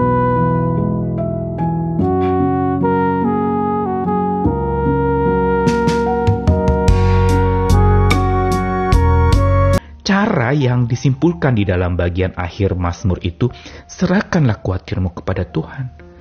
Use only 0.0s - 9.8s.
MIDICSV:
0, 0, Header, 1, 6, 480
1, 0, Start_track
1, 0, Tempo, 815217
1, 1173, Time_signature, 6, 3, 24, 8
1, 5757, End_track
2, 0, Start_track
2, 0, Title_t, "Woodwind section"
2, 0, Program_c, 0, 71
2, 4049, Note_on_c, 0, 70, 63
2, 4050, Note_on_c, 0, 73, 58
2, 4050, Note_on_c, 0, 85, 67
2, 4051, Note_on_c, 0, 78, 61
2, 5477, Note_off_c, 0, 78, 0
2, 5484, Note_on_c, 0, 76, 60
2, 5757, Note_off_c, 0, 70, 0
2, 5757, Note_off_c, 0, 73, 0
2, 5757, Note_off_c, 0, 76, 0
2, 5757, Note_off_c, 0, 85, 0
2, 5757, End_track
3, 0, Start_track
3, 0, Title_t, "Flugelhorn"
3, 0, Program_c, 1, 56
3, 0, Note_on_c, 1, 71, 77
3, 679, Note_off_c, 1, 71, 0
3, 1190, Note_on_c, 1, 66, 74
3, 1639, Note_off_c, 1, 66, 0
3, 1670, Note_on_c, 1, 70, 90
3, 1913, Note_on_c, 1, 68, 74
3, 1922, Note_off_c, 1, 70, 0
3, 2273, Note_on_c, 1, 66, 65
3, 2282, Note_off_c, 1, 68, 0
3, 2384, Note_off_c, 1, 66, 0
3, 2393, Note_on_c, 1, 68, 74
3, 2607, Note_off_c, 1, 68, 0
3, 2632, Note_on_c, 1, 70, 84
3, 3800, Note_off_c, 1, 70, 0
3, 3834, Note_on_c, 1, 70, 75
3, 4521, Note_off_c, 1, 70, 0
3, 4547, Note_on_c, 1, 68, 76
3, 4786, Note_on_c, 1, 66, 69
3, 4795, Note_off_c, 1, 68, 0
3, 5260, Note_off_c, 1, 66, 0
3, 5264, Note_on_c, 1, 70, 77
3, 5506, Note_on_c, 1, 73, 96
3, 5515, Note_off_c, 1, 70, 0
3, 5757, Note_off_c, 1, 73, 0
3, 5757, End_track
4, 0, Start_track
4, 0, Title_t, "Felt piano"
4, 0, Program_c, 2, 0
4, 0, Control_c, 2, 64, 127
4, 0, Note_on_c, 2, 35, 55
4, 0, Note_on_c, 2, 47, 40
4, 0, Note_on_c, 2, 52, 40
4, 0, Note_on_c, 2, 56, 40
4, 205, Note_off_c, 2, 52, 0
4, 214, Note_on_c, 2, 52, 44
4, 454, Note_off_c, 2, 56, 0
4, 454, Note_on_c, 2, 56, 47
4, 693, Note_on_c, 2, 76, 49
4, 910, Note_off_c, 2, 47, 0
4, 916, Note_off_c, 2, 76, 0
4, 927, Note_off_c, 2, 52, 0
4, 932, Note_on_c, 2, 80, 55
4, 936, Note_on_c, 2, 52, 42
4, 1150, Note_off_c, 2, 35, 0
4, 1153, Note_off_c, 2, 56, 0
4, 1156, Note_off_c, 2, 80, 0
4, 1168, Note_off_c, 2, 52, 0
4, 1170, Note_on_c, 2, 42, 60
4, 1180, Control_c, 2, 64, 0
4, 1289, Control_c, 2, 64, 127
4, 1413, Note_on_c, 2, 49, 47
4, 1652, Note_on_c, 2, 54, 46
4, 1892, Note_on_c, 2, 58, 46
4, 2350, Note_off_c, 2, 49, 0
4, 2371, Note_off_c, 2, 54, 0
4, 2379, Note_on_c, 2, 54, 41
4, 2589, Note_off_c, 2, 42, 0
4, 2619, Note_on_c, 2, 37, 64
4, 2830, Note_off_c, 2, 58, 0
4, 2859, Note_on_c, 2, 49, 47
4, 3084, Note_off_c, 2, 54, 0
4, 3093, Note_on_c, 2, 54, 46
4, 3330, Note_on_c, 2, 58, 43
4, 3570, Note_on_c, 2, 78, 49
4, 3793, Note_off_c, 2, 49, 0
4, 3795, Note_off_c, 2, 78, 0
4, 3800, Note_off_c, 2, 54, 0
4, 3809, Note_on_c, 2, 54, 44
4, 3810, Note_on_c, 2, 75, 52
4, 4031, Note_off_c, 2, 58, 0
4, 4033, Note_off_c, 2, 37, 0
4, 4035, Note_off_c, 2, 75, 0
4, 4043, Note_off_c, 2, 54, 0
4, 4052, Note_on_c, 2, 54, 60
4, 4063, Control_c, 2, 64, 0
4, 4150, Control_c, 2, 64, 127
4, 4295, Note_on_c, 2, 61, 46
4, 4530, Note_off_c, 2, 54, 0
4, 4539, Note_on_c, 2, 54, 44
4, 4766, Note_off_c, 2, 61, 0
4, 4775, Note_on_c, 2, 61, 49
4, 5000, Note_off_c, 2, 54, 0
4, 5009, Note_on_c, 2, 54, 44
4, 5242, Note_off_c, 2, 61, 0
4, 5250, Note_on_c, 2, 61, 47
4, 5488, Note_on_c, 2, 49, 67
4, 5723, Note_off_c, 2, 54, 0
4, 5731, Note_on_c, 2, 54, 52
4, 5757, Note_off_c, 2, 49, 0
4, 5757, Note_off_c, 2, 54, 0
4, 5757, Note_off_c, 2, 61, 0
4, 5757, End_track
5, 0, Start_track
5, 0, Title_t, "Fingered electric bass"
5, 0, Program_c, 3, 33
5, 4054, Note_on_c, 3, 30, 84
5, 4510, Note_off_c, 3, 30, 0
5, 4532, Note_on_c, 3, 30, 78
5, 5229, Note_off_c, 3, 30, 0
5, 5253, Note_on_c, 3, 28, 73
5, 5479, Note_off_c, 3, 28, 0
5, 5492, Note_on_c, 3, 30, 86
5, 5757, Note_off_c, 3, 30, 0
5, 5757, End_track
6, 0, Start_track
6, 0, Title_t, "Drums"
6, 3337, Note_on_c, 9, 38, 43
6, 3396, Note_off_c, 9, 38, 0
6, 3458, Note_on_c, 9, 38, 44
6, 3517, Note_off_c, 9, 38, 0
6, 3693, Note_on_c, 9, 47, 55
6, 3752, Note_off_c, 9, 47, 0
6, 3812, Note_on_c, 9, 45, 68
6, 3871, Note_off_c, 9, 45, 0
6, 3932, Note_on_c, 9, 43, 61
6, 3991, Note_off_c, 9, 43, 0
6, 4050, Note_on_c, 9, 49, 78
6, 4052, Note_on_c, 9, 36, 77
6, 4109, Note_off_c, 9, 49, 0
6, 4111, Note_off_c, 9, 36, 0
6, 4292, Note_on_c, 9, 42, 40
6, 4350, Note_off_c, 9, 42, 0
6, 4531, Note_on_c, 9, 42, 50
6, 4590, Note_off_c, 9, 42, 0
6, 4772, Note_on_c, 9, 42, 68
6, 4777, Note_on_c, 9, 37, 95
6, 4831, Note_off_c, 9, 42, 0
6, 4836, Note_off_c, 9, 37, 0
6, 5015, Note_on_c, 9, 42, 42
6, 5074, Note_off_c, 9, 42, 0
6, 5254, Note_on_c, 9, 36, 73
6, 5258, Note_on_c, 9, 42, 60
6, 5313, Note_off_c, 9, 36, 0
6, 5317, Note_off_c, 9, 42, 0
6, 5491, Note_on_c, 9, 42, 70
6, 5493, Note_on_c, 9, 36, 76
6, 5550, Note_off_c, 9, 42, 0
6, 5551, Note_off_c, 9, 36, 0
6, 5731, Note_on_c, 9, 42, 45
6, 5757, Note_off_c, 9, 42, 0
6, 5757, End_track
0, 0, End_of_file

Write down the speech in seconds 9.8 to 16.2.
cara yang disimpulkan di dalam bagian akhir Mazmur itu, serahkanlah khawatirmu kepada Tuhan.